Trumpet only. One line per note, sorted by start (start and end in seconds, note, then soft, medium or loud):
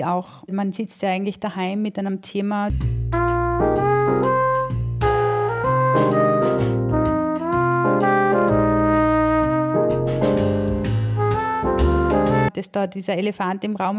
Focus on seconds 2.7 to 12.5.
3.13 3.62 F4 medium
3.60 3.76 G4 medium
3.77 4.24 G#4 medium
4.23 4.70 C5 medium
5.02 5.51 G#4 medium
5.49 5.66 A#4 medium
5.64 6.11 C5 medium
6.12 6.56 D#5 medium
6.92 7.35 D#4 medium
7.40 7.98 F4 medium
8.02 8.30 G4 loud
8.34 8.51 F4 medium
8.49 10.22 D#4 loud
11.18 11.36 G#4 medium
11.34 11.64 A4 loud
11.65 11.84 C4 medium
11.83 12.12 F4 medium
12.13 12.32 G#4 medium
12.31 12.49 A4 loud